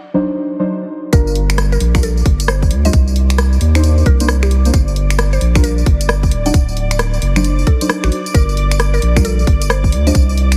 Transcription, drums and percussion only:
1.13 kick, closed hi-hat, tambourine
1.27 tambourine
1.35 open hi-hat
1.50 finger snap, closed hi-hat, tambourine
1.58 cross-stick, closed hi-hat, tambourine
1.72 tambourine
1.80 open hi-hat
1.95 finger snap, kick, tambourine
2.03 closed hi-hat, tambourine
2.17 tambourine
2.26 kick, open hi-hat
2.40 closed hi-hat, tambourine
2.48 cross-stick, tambourine
2.62 kick, tambourine
2.71 open hi-hat
2.85 closed hi-hat, tambourine
2.93 kick, closed hi-hat, tambourine
3.08 tambourine
3.16 open hi-hat
3.30 finger snap, closed hi-hat, tambourine
3.38 cross-stick, closed hi-hat, tambourine
3.53 tambourine
3.61 open hi-hat
3.75 finger snap, tambourine
3.84 closed hi-hat, tambourine
3.98 tambourine
4.06 kick, open hi-hat
4.20 closed hi-hat, tambourine
4.28 cross-stick, tambourine
4.43 finger snap, tambourine
4.51 open hi-hat
4.65 closed hi-hat, tambourine
4.74 kick, closed hi-hat, tambourine
4.88 tambourine
4.96 open hi-hat
5.10 finger snap, closed hi-hat, tambourine
5.19 cross-stick, closed hi-hat, tambourine
5.33 tambourine
5.41 open hi-hat
5.55 finger snap, kick, tambourine
5.64 closed hi-hat, tambourine
5.78 tambourine
5.86 kick, open hi-hat
6.01 closed hi-hat, tambourine
6.09 cross-stick, tambourine
6.23 kick, tambourine
6.31 open hi-hat
6.46 closed hi-hat, tambourine
6.54 kick, closed hi-hat, tambourine
6.69 tambourine
6.77 open hi-hat
6.91 finger snap, closed hi-hat, tambourine
6.99 cross-stick, closed hi-hat, tambourine
7.14 tambourine
7.22 open hi-hat
7.36 finger snap, tambourine
7.44 closed hi-hat, tambourine
7.59 tambourine
7.67 kick, open hi-hat
7.81 closed hi-hat, tambourine
7.89 cross-stick, tambourine
8.04 finger snap, tambourine
8.12 open hi-hat
8.26 closed hi-hat, tambourine
8.34 kick, closed hi-hat, tambourine
8.49 tambourine
8.57 open hi-hat
8.71 finger snap, closed hi-hat, tambourine
8.80 cross-stick, closed hi-hat, tambourine
8.94 tambourine
9.02 open hi-hat
9.16 finger snap, kick, tambourine
9.25 closed hi-hat, tambourine
9.39 tambourine
9.47 kick, open hi-hat
9.62 closed hi-hat, tambourine
9.70 cross-stick, tambourine
9.84 kick, tambourine
9.92 open hi-hat
10.07 closed hi-hat, tambourine
10.15 kick, closed hi-hat, tambourine
10.29 tambourine
10.38 open hi-hat
10.52 finger snap, closed hi-hat, tambourine

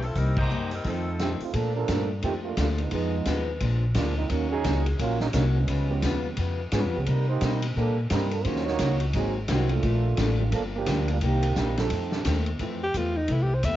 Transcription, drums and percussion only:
0.02 open hi-hat
0.15 kick, open hi-hat
0.36 kick, crash
0.71 open hi-hat
0.84 kick, open hi-hat
1.19 snare, closed hi-hat
1.40 open hi-hat
1.53 kick, ride
1.88 kick, snare, hi-hat pedal, ride
2.22 kick, ride
2.57 kick, snare, hi-hat pedal, ride
2.78 ride
2.91 kick, ride
3.26 kick, snare, hi-hat pedal, ride
3.60 kick, ride
3.95 kick, snare, hi-hat pedal, ride
4.30 kick, ride
4.64 kick, snare, hi-hat pedal, ride
4.86 ride
4.99 kick, ride
5.20 snare
5.33 kick, snare, hi-hat pedal, ride
5.68 kick, ride
6.02 kick, snare, hi-hat pedal, ride
6.37 kick, ride
6.72 kick, snare, hi-hat pedal, ride
7.06 kick, ride
7.41 kick, snare, hi-hat pedal, ride
7.62 ride
7.76 kick
8.10 kick, snare, hi-hat pedal, ride
8.31 ride
8.45 kick, ride
8.56 snare
8.67 snare
8.79 kick, snare, hi-hat pedal, ride
9.00 ride
9.13 kick, ride
9.48 kick, snare, hi-hat pedal, ride
9.69 ride
9.83 kick, ride
10.17 kick, snare, hi-hat pedal, ride
10.52 kick, ride
10.86 kick, snare, hi-hat pedal, ride
11.08 ride
11.21 kick, ride
11.42 ride
11.56 kick, snare, hi-hat pedal
11.77 snare, ride
11.90 kick, ride
12.12 snare
12.25 kick, snare, hi-hat pedal, ride
12.46 ride
12.59 kick, ride
12.94 kick, hi-hat pedal, ride
13.28 kick, ride
13.63 kick, hi-hat pedal, ride

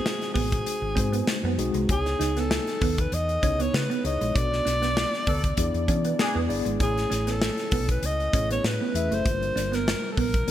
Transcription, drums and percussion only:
0.06 snare
0.21 snare, closed hi-hat
0.35 kick, open hi-hat
0.52 kick, closed hi-hat
0.66 closed hi-hat
0.97 kick, closed hi-hat
1.13 closed hi-hat
1.27 snare
1.59 closed hi-hat
1.74 closed hi-hat
1.89 kick, closed hi-hat
2.06 snare, closed hi-hat
2.21 snare, closed hi-hat
2.37 snare, closed hi-hat
2.51 snare
2.67 snare, closed hi-hat
2.81 kick, open hi-hat
2.98 kick, closed hi-hat
3.12 closed hi-hat
3.29 closed hi-hat
3.43 kick, closed hi-hat
3.60 closed hi-hat
3.74 snare
3.91 closed hi-hat
4.05 closed hi-hat
4.21 closed hi-hat
4.36 kick, closed hi-hat
4.53 snare
4.67 snare, closed hi-hat
4.83 snare, closed hi-hat
4.97 snare
5.14 snare
5.27 kick, open hi-hat
5.44 kick, closed hi-hat
5.57 kick, closed hi-hat
5.74 closed hi-hat
5.88 kick, closed hi-hat
6.05 closed hi-hat
6.19 snare
6.50 open hi-hat
6.66 closed hi-hat
6.80 kick, closed hi-hat
6.98 snare, closed hi-hat
7.11 snare, closed hi-hat
7.27 snare, closed hi-hat
7.42 snare
7.58 snare, closed hi-hat
7.71 kick, open hi-hat
7.89 kick, closed hi-hat
8.03 closed hi-hat
8.20 closed hi-hat
8.33 kick, closed hi-hat
8.51 closed hi-hat
8.64 snare
8.95 closed hi-hat
9.12 closed hi-hat
9.26 kick, closed hi-hat
9.43 closed hi-hat
9.57 snare, closed hi-hat
9.73 snare, closed hi-hat
9.88 snare
10.17 kick, open hi-hat
10.34 kick, closed hi-hat

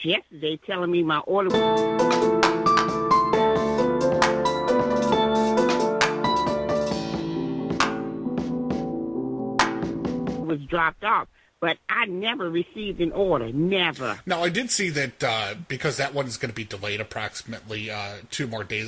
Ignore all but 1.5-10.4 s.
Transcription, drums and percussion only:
1.54 kick, closed hi-hat
1.77 closed hi-hat
1.99 closed hi-hat
2.11 cross-stick
2.21 closed hi-hat
2.44 clap, closed hi-hat
2.66 kick, closed hi-hat
2.78 clap
2.88 kick, closed hi-hat
3.11 kick, closed hi-hat
3.33 kick, closed hi-hat
3.56 kick, open hi-hat
3.78 closed hi-hat
4.00 closed hi-hat
4.12 kick
4.23 clap, closed hi-hat
4.45 closed hi-hat
4.67 closed hi-hat
4.79 kick
4.90 closed hi-hat
4.96 closed hi-hat
5.02 closed hi-hat
5.07 closed hi-hat
5.12 kick, closed hi-hat
5.35 closed hi-hat, open hi-hat
5.46 closed hi-hat
5.57 closed hi-hat
5.69 cross-stick
5.79 closed hi-hat
6.02 clap, closed hi-hat
6.24 kick, closed hi-hat
6.36 closed hi-hat
6.46 kick, closed hi-hat
6.69 kick, closed hi-hat
6.75 closed hi-hat
6.81 closed hi-hat
6.86 closed hi-hat
6.91 kick, crash
7.14 kick
7.70 kick
7.81 clap
8.38 kick
8.70 kick
9.60 clap
9.82 kick
10.05 kick
10.27 kick

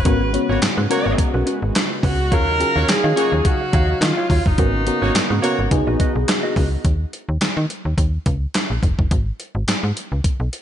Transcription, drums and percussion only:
0.05 kick, closed hi-hat
0.34 closed hi-hat
0.62 snare, clap, closed hi-hat
0.91 closed hi-hat
1.18 kick, closed hi-hat
1.47 closed hi-hat
1.75 snare, clap, closed hi-hat
2.03 kick, open hi-hat
2.32 kick, closed hi-hat
2.61 closed hi-hat
2.88 snare, clap, closed hi-hat
3.17 closed hi-hat
3.45 kick, closed hi-hat
3.73 kick, closed hi-hat
4.02 snare, clap, closed hi-hat
4.30 kick, open hi-hat
4.46 kick
4.58 kick, closed hi-hat
4.87 closed hi-hat
5.15 snare, clap, closed hi-hat
5.44 closed hi-hat
5.71 kick, closed hi-hat
6.00 kick, closed hi-hat
6.28 snare, clap, closed hi-hat
6.56 kick, open hi-hat
6.85 kick, closed hi-hat
7.13 closed hi-hat
7.41 snare, clap, closed hi-hat
7.70 closed hi-hat
7.98 kick, closed hi-hat
8.26 kick, closed hi-hat
8.54 snare, clap, closed hi-hat
8.83 kick, closed hi-hat
8.99 kick
9.11 kick, closed hi-hat
9.40 closed hi-hat
9.68 snare, clap, closed hi-hat
9.97 closed hi-hat
10.24 kick, closed hi-hat
10.53 closed hi-hat

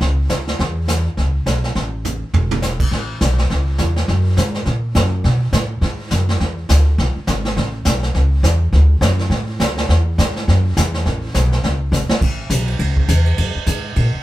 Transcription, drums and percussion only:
0.01 brush sweep, snare
0.30 snare, hi-hat pedal
0.47 snare
0.59 brush sweep, snare
0.88 snare, hi-hat pedal
1.17 brush sweep, snare
1.46 snare, hi-hat pedal
1.64 snare
1.75 brush sweep, snare
2.05 floor tom, hi-hat pedal
2.34 floor tom
2.51 floor tom
2.62 snare, hi-hat pedal
2.80 kick, crash
2.92 brush sweep, snare
3.21 snare, hi-hat pedal
3.38 snare
3.50 brush sweep, snare
3.78 snare, hi-hat pedal
3.96 snare
4.08 brush sweep, snare
4.37 snare, hi-hat pedal
4.54 snare
4.65 brush sweep, snare
4.95 snare, hi-hat pedal
5.24 brush sweep, snare
5.53 snare, hi-hat pedal
5.82 brush sweep, snare
6.11 snare, hi-hat pedal
6.29 snare
6.40 brush sweep, snare
6.69 snare, hi-hat pedal
6.98 brush sweep, snare
7.27 snare, hi-hat pedal
7.45 snare
7.56 brush sweep, snare
7.85 snare, hi-hat pedal
8.03 snare
8.14 brush sweep, snare
8.44 snare, hi-hat pedal
8.73 brush sweep, snare
9.01 snare, hi-hat pedal
9.19 snare
9.31 brush sweep, snare
9.60 snare, hi-hat pedal
9.77 snare
9.89 brush sweep, snare
10.18 snare, hi-hat pedal
10.36 snare
10.48 brush sweep, snare
10.77 snare, hi-hat pedal
10.94 snare
11.06 brush sweep, snare
11.34 snare, hi-hat pedal
11.52 snare
11.63 brush sweep, snare
11.93 snare, hi-hat pedal
12.09 snare
12.21 kick, crash
12.50 hi-hat pedal, ride
12.67 ride
12.79 ride
12.97 kick
13.08 hi-hat pedal, ride
13.26 ride
13.38 ride
13.66 hi-hat pedal, ride
13.96 ride

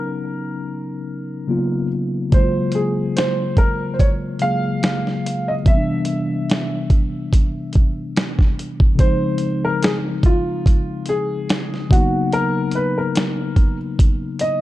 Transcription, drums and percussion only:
2.32 kick, closed hi-hat
2.72 closed hi-hat
3.17 snare, closed hi-hat
3.57 kick, closed hi-hat
3.99 kick, closed hi-hat
4.39 closed hi-hat
4.83 snare, closed hi-hat
5.07 snare
5.26 closed hi-hat
5.66 kick, closed hi-hat
6.05 closed hi-hat
6.50 snare, closed hi-hat
6.90 kick, closed hi-hat
7.33 kick, closed hi-hat
7.73 kick, closed hi-hat
8.16 snare, closed hi-hat
8.39 kick, snare
8.59 closed hi-hat
8.80 kick
8.99 kick, closed hi-hat
9.38 closed hi-hat
9.83 snare, closed hi-hat
10.23 kick, closed hi-hat
10.66 kick, closed hi-hat
11.06 closed hi-hat
11.49 snare, closed hi-hat
11.74 snare
11.91 kick, closed hi-hat
12.33 closed hi-hat
12.71 closed hi-hat
13.15 snare, closed hi-hat
13.56 kick, closed hi-hat
13.99 kick, closed hi-hat
14.39 closed hi-hat

